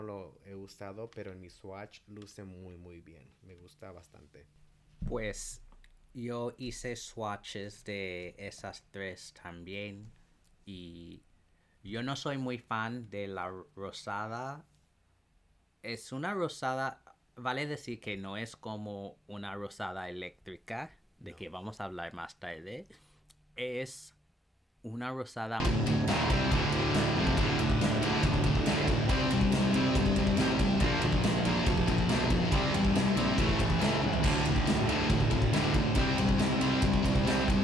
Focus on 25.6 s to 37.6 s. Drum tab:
CC |----------------|----------------|----------------|----------------|
RD |x-x-x-x-x-x-x---|x-x-x-x-x-x-x-x-|x-x-x-x-x-x-x-x-|x-x-x-x-x-x-x-x-|
SD |----o-------o---|----o-------o---|----o-------o---|----o-------o---|
T1 |--------------o-|----------------|----------------|----------------|
FT |----------------|----------------|----------------|----------------|
BD |o-----o-o------o|o--o----oooo--o-|o--o----oooo--o-|o--o----oooo--o-|

CC |----------------|x---------------|----------------|
RD |x-x-x-x-x-x-x---|--x-x-x-x-x-x-x-|x-x-x-x-x-x-x-x-|
SD |----o-------o---|----o-------o---|----o-------o---|
T1 |--------------o-|----------------|----------------|
FT |---------------o|----------------|----------------|
BD |o--o----oooo----|o--o----oooo--o-|o--o----oooo--o-|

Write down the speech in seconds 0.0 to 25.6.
lo he usado, pero en mi swatch luce muy muy bien. Me gusta bastante. Pues yo hice swatches de esas tres también. Y yo no soy muy fan de la rosada. Es una rosada vale decir que no es como una rosada eléctrica, de que vamos a hablar más tarde. Es una rosada